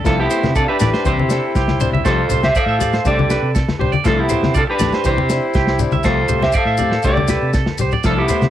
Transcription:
0.05 C2 F3 A3 D4 E4 F4 A4, kick, snare, maracas
0.19 B3 E4 G4
0.30 A3 E4 C5, maracas
0.43 C3, snare, high conga, maracas
0.56 D4 F4 A4 D5, kick, maracas
0.68 D4 G4 B4 E5
0.80 A1 A3 E4 D5, snare, low conga, maracas
0.94 C5, snare, maracas
1.05 C2 E3 C4 D4 E4 G4 C5, kick, maracas
1.18 C3, high conga
1.29 C4 D4 G4 A4, snare, maracas
1.55 C2 G4, kick, snare, maracas
1.68 snare, high conga
1.80 C4 D4 G4 C5, low conga, maracas
1.92 C2 E5, high conga
2.05 C2 F3 A3 C4 F4 G4 A4 C5, kick, snare, maracas
2.29 C2 C4 G4 C5, low conga, maracas
2.43 G4 C5 E5, snare, high conga, maracas
2.55 A4 C5 D5 F5, kick, maracas
2.66 A2 E5
2.79 A3 G4 D5, low conga, maracas
2.93 C5, snare, maracas
3.05 C2 A3 D4 G4 A4 D5, kick, maracas
3.19 high conga
3.29 D4 G4 B4, snare, maracas
3.43 C3
3.55 A4, kick, snare, maracas
3.68 snare, high conga
3.79 C2 D4 G4 C5, low conga
3.92 D5, high conga, maracas
4.04 C2 F3 A3 D4 E4 F4 A4, kick, snare, maracas
4.19 B3 E4 G4
4.29 A3 E4 C5, low conga, maracas
4.42 C3, snare, high conga
4.54 D4 F4 A4 D5, kick, maracas
4.67 D4 G4 B4, muted clean electric guitar stroke
4.79 A1 A3 E4 D5, snare, low conga, maracas
4.92 C5, snare, maracas
5.04 C2 E3 C4 D4 E4 G4 C5, kick, maracas
5.17 C3, high conga
5.29 C4 D4, muted clean electric guitar stroke, snare, maracas
5.54 C2 G4, kick, snare, maracas
5.67 snare
5.79 C4 D4 G4, low conga, maracas
5.91 C2 E5, high conga, maracas
6.03 C2 F3 A3 C4 F4 G4 A4 C5, muted clean electric guitar stroke, kick, snare, maracas
6.28 C2 A3 C4 G4 C5, low conga, maracas
6.42 G4 C5 E5, snare, high conga
6.52 C5 D5 F5, kick, maracas
6.57 A4
6.66 A2 E5
6.77 A3 C4 G4 D5, low conga, maracas
6.92 A4, snare
7.03 C2 A3 D4 G4 A4 D5, kick, maracas
7.17 high conga
7.28 G4 B4, muted steel-string acoustic guitar stroke, snare, low conga, maracas
7.42 C3
7.53 A4, kick, snare, maracas
7.66 snare, high conga
7.78 C2 G4 C5, muted steel-string acoustic guitar stroke, low conga, maracas
7.92 D5, low conga, maracas
8.03 C2 F3 A3 E4 F4 A4, kick, snare, maracas
8.08 D4
8.18 B3 E4 G4
8.28 A3 E4 C5, low conga, maracas
8.41 C3, snare, high conga, maracas

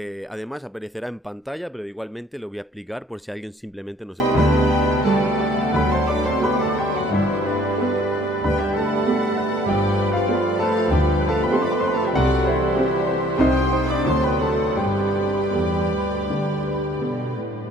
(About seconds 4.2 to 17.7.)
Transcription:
Already playing: C2 G3 B3 F#4 G4 B4 C5 D#5 G5 B5 C6 D#6
4.35 D2 D3 B3 B4 G5 A5 B5
4.39 B4 D5
4.70 G4
5.04 G3 A3 F#4 G4 A4 D5 G5 A5
5.39 G4 F#5
5.72 D2 D3 F#3 B3 B4 G5 B5
5.76 B4 B5
5.92 C4 C5 A5 C6
6.07 D4 A4 D5 B5 D6
6.25 C4 C5 A5 C6
6.41 A3 B3 F#4 G4 B4 G5 B5 D6
6.45 B4
6.58 A3 A4 F#5 A5
6.62 A4
6.76 G3 G4 A4 E5 G5 C6
6.81 G4
6.93 F#3 F#4 D5 F#5
6.98 F#4
7.09 G2 E3 C5 E5 B5
7.13 G1 G3 E4 B4 E5
7.44 D3 D4 B4 D5
7.78 B3 G4 A4 B4
8.11 B4
8.43 D2 D3 B3 B4 G5 B5
8.58 G3 G4 E5 G5
8.62 G4
8.74 A3 A4 B4 F#5 A5
8.78 A4
9.07 B3 G4 A4 E5
9.37 B4 D5
9.65 G1 G2 F3 G3 G4 B4 D5 G5
9.70 G4
9.99 B4
10.11 F3 F4 D5 F5
10.16 F4
10.28 B3 G4 A4 D5
10.59 A3 A4 B4 C5 F5 A5
10.90 D2 D3 G3 G4 B4 D5 G5
11.20 B4
11.26 A3 A4 F5 A5
11.41 B3 B4 G5 B5
11.52 B3 C4 G4 A4 C5 A5 C6
11.62 D4 D5 B5 D6
11.71 B3 B4 G5 B5
11.79 C4 C5 A5 C6
11.83 B4 G5
11.88 B3 B5
11.94 A3 A4 F5 A5
12.03 G4 E5 G5
12.08 G3
12.14 C2 C3 F#3 G3 F#4 A4 D5 F#5 C6
12.44 E4 C5 E5
12.49 E3 E4
12.76 C4 G4 B4
13.07 C5
13.38 C2 C3 C4 D#4 G4 C5 G5 C6 D#6
13.71 D#4 C5
13.87 D4 D5 B5 D6
13.92 D5
14.04 D2 D3 F#3 C4 F#4 A4 C5 A5 C6
14.08 C5 C6
14.21 B4 G5 B5
14.26 B3 B4
14.41 A3 D4 A4 C5 F#5 A5
14.77 G1 G2 G3 G4 B4 D5 G5 B5
15.15 B4
15.52 E2 B3 G4 A4
15.92 D2 B4
16.30 D2 D3
16.66 B4
17.02 B2 B3 G4 A4
17.34 A2 B4

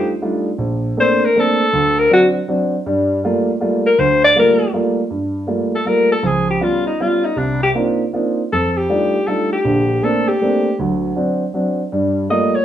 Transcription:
Already playing: G4
0.22 G3 A3 D4 D#4 F4
0.58 A#1
0.97 A3 A#3 C4 D4 C5
1.26 A#4
1.36 A3 A#3 C4 D4
1.40 A4
1.73 D2
1.99 A#4
2.10 F#3 C4 D4 F#4
2.48 F#3 C4 D4
2.86 G2 G3
3.24 G3 A3 A#3 F4
3.60 G3 A3 A#3 F4
3.86 A#4
3.98 D2 C5
4.24 D5
4.35 G3 A3 A#3 F4
4.40 A#4
4.73 G3 A3 A#3 F4
5.10 G2
5.47 G3 A3 A#3 F4
5.75 A4
5.85 G3 A3 A#3 F4 A#4
6.12 A4
6.23 C#2 F3 G#4
6.50 G4
6.60 G3 B3 C#4 F4
6.87 D#4
7.00 G3 B3 C#4 F4
7.24 D#4
7.36 C2 D4
7.63 G4
7.75 A#3 C4 D4 D#4 F4
8.13 A#3 C4 D4 D#4 F4
8.52 F2 A4
8.77 G4
8.89 G3 A3 D4 D#4 F4
9.27 G3 A3 D4 D#4 F4 A4
9.53 G4
9.64 A#1 D3
10.02 A3 A#3 C4 D4 A4
10.28 G4
10.41 A3 A#3 C4 D4
10.79 D2 F#3
11.16 F#3 C4 D4
11.54 F#3 C4 D4
11.92 G2 G3
12.29 G3 A3 A#3 F4 D#5
12.55 C#5

